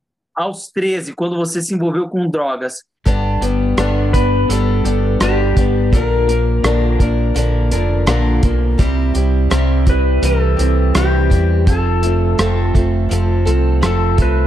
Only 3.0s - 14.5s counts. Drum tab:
HH |xxxxxxxx|xxxxxxxx|xxxxxxxx|xxxxxxxx|
SD |--r---r-|--r---r-|--r---r-|--r---r-|
BD |o--o---o|o--o---o|o--o---o|o--o---o|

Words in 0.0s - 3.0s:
Aos 13, quando você se envolveu com drogas,